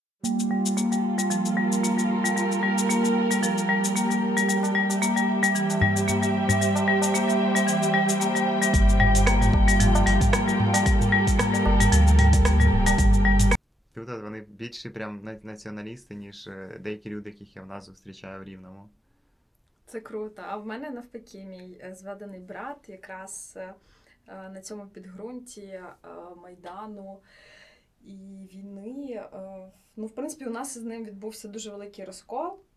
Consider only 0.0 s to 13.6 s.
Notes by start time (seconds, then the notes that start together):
0.24 G3 A#3, cabasa
0.30 F4
0.40 cabasa
0.51 G3
0.66 cabasa
0.71 A4
0.77 A#3, cabasa
0.92 G3, cabasa
1.18 G3, cabasa
1.30 F3, cabasa
1.46 cabasa
1.51 A#4
1.57 G3
1.72 cabasa
1.83 A#3, cabasa
1.98 G3, cabasa
2.16 G5
2.24 G3, cabasa
2.36 G3, cabasa
2.52 cabasa
2.63 G3
2.78 cabasa
2.89 A#3, cabasa
3.04 G3, cabasa
3.31 G3, cabasa
3.43 F3, cabasa
3.58 cabasa
3.69 G3
3.85 cabasa
3.96 A#3, cabasa
4.10 G3, cabasa
4.37 G3, cabasa
4.49 G3, cabasa
4.63 tabla na, cabasa
4.71 G4
4.75 G3
4.83 E5
4.90 tabla na, cabasa
5.02 A#3, cabasa
5.16 G3, cabasa
5.42 G3 C5, cabasa
5.55 E3, cabasa
5.70 tabla na, cabasa
5.81 G3, tabla ge
5.96 tabla tin, cabasa
6.08 A#3, tabla tin, tabla ge, cabasa
6.23 G3, cabasa
6.36 tabla tin
6.49 G3, tabla ge, cabasa
6.61 G3, cabasa
6.76 tabla na, cabasa
6.87 G3, tabla tin
7.02 tabla na, cabasa
7.14 A#3, tabla tin, cabasa
7.29 G3, cabasa
7.41 tabla tin
7.54 G3, tabla tin, cabasa
7.67 E3, cabasa
7.83 cabasa
7.94 G3
8.09 cabasa
8.20 A#3, cabasa
8.35 G3, tabla na, cabasa
8.61 G3, cabasa
8.74 G1 G3, kick, open hi-hat, cabasa
8.89 cabasa
8.94 F4
9.00 G3, mid tom
9.15 open hi-hat, tabla tin, cabasa
9.27 A#3, cross-stick, open hi-hat, cabasa
9.41 G3, mid tom, tabla tin, cabasa
9.53 G1 A4, kick, tabla na
9.68 G3, open hi-hat, cabasa
9.80 F3, mid tom, open hi-hat, tabla tin, cabasa
9.95 tabla na, cabasa
10.06 G1 G3 A#4, open hi-hat
10.21 kick, mid tom, open hi-hat, cabasa
10.33 A#3, cross-stick, open hi-hat, cabasa
10.47 G3, cabasa
10.59 mid tom, tabla tin
10.74 G3, open hi-hat, tabla na, cabasa
10.86 G3, kick, open hi-hat, cabasa
11.01 mid tom, cabasa
11.13 G3
11.27 kick, open hi-hat, tabla tin, cabasa
11.39 A#3, cross-stick, mid tom, open hi-hat, cabasa
11.54 G3, tabla tin, cabasa
11.66 G1, tabla na
11.80 G3, mid tom, open hi-hat, cabasa
11.92 D2 F3, open hi-hat, cabasa
12.08 cabasa
12.19 G3, mid tom, open hi-hat
12.33 kick, open hi-hat, tabla tin, cabasa
12.45 A#3, cross-stick, open hi-hat, cabasa
12.60 G3, mid tom, cabasa
12.72 D1, tabla tin
12.86 G3, open hi-hat, tabla na, cabasa
12.98 G1 G3, kick, mid tom, open hi-hat, cabasa
13.14 G4, cabasa
13.25 G3
13.39 mid tom, open hi-hat, tabla tin, cabasa
13.51 A#3, cross-stick, open hi-hat, cabasa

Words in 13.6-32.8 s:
тут вони більші прям націоналісти, ніж е, деякі люди, яких я в нас зустрічаю в Рівному. Це круто. А в мене навпаки, мій е, зведений брат якраз е, на цьому підґрунті Майдану і війни. Ну, в принципі, у нас з ним відбувся дуже великий розкол.